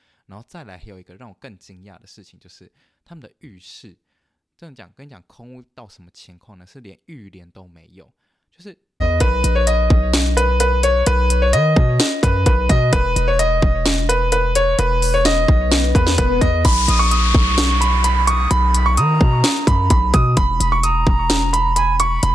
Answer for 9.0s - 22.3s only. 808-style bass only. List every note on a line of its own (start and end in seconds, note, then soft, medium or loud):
9.00 9.20 E2 loud
9.21 9.43 B1 loud
9.44 9.88 A#1 loud
9.90 11.03 B1 loud
11.07 11.55 B1 loud
11.53 11.75 D#3 loud
11.76 11.99 B2 loud
12.23 12.45 F#2 loud
12.46 12.69 B1 loud
12.69 12.92 B2 loud
12.93 13.15 E1 loud
13.16 13.61 E1 loud
13.62 14.75 E1 loud
14.79 15.46 E1 loud
15.48 15.93 B1 loud
15.95 16.17 E2 loud
16.18 16.41 E1 loud
16.41 16.64 E2 loud
16.65 16.87 B1 loud
16.88 17.33 A#1 loud
17.35 18.47 B1 loud
18.51 18.99 B1 loud
18.97 19.19 D#3 loud
19.21 19.43 B2 loud
19.67 19.89 F#2 loud
19.90 20.13 B1 loud
20.14 20.36 B2 loud
20.37 20.59 E1 loud
20.60 21.05 E1 loud
21.07 22.19 E1 loud
22.23 22.34 E1 loud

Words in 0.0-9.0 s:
然后再来还有一个让我更惊讶的事情，就是他们的浴室，这样讲跟你讲空屋到什么情况呢？是连浴帘都没有，就是